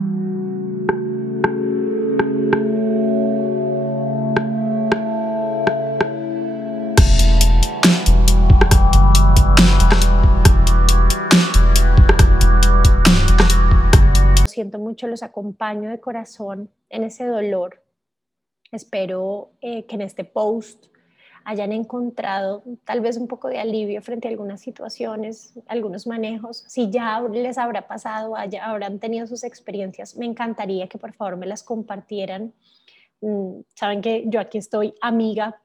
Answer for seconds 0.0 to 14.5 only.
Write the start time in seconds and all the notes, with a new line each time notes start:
Already playing: F#4
0.02 C#3 A3
0.89 cross-stick
1.44 cross-stick
2.19 cross-stick
2.53 cross-stick
3.50 E4
4.37 cross-stick
4.92 cross-stick
5.67 cross-stick
6.01 cross-stick
6.97 E1 E3 G3 F#4, kick, cross-stick, closed hi-hat, crash
7.19 closed hi-hat
7.41 closed hi-hat
7.63 closed hi-hat
7.84 snare, closed hi-hat
8.06 E1, closed hi-hat
8.28 closed hi-hat
8.50 kick
8.61 cross-stick
8.71 kick, cross-stick, closed hi-hat
8.93 F#1, closed hi-hat
9.15 closed hi-hat
9.37 kick, closed hi-hat
9.58 snare, closed hi-hat
9.80 E1, closed hi-hat
9.92 cross-stick, snare
10.02 closed hi-hat
10.23 kick
10.45 E1, kick, cross-stick, closed hi-hat
10.67 closed hi-hat
10.89 closed hi-hat
11.10 closed hi-hat
11.32 snare, closed hi-hat
11.54 E1, closed hi-hat
11.76 closed hi-hat
11.97 kick
12.09 cross-stick
12.19 kick, cross-stick, closed hi-hat
12.41 E1, closed hi-hat
12.63 closed hi-hat
12.84 kick, closed hi-hat
13.06 snare, closed hi-hat
13.28 E1, closed hi-hat
13.40 cross-stick, snare
13.50 closed hi-hat
13.71 kick
13.93 F#1 C#3 A3, kick, cross-stick, closed hi-hat
14.15 closed hi-hat
14.37 closed hi-hat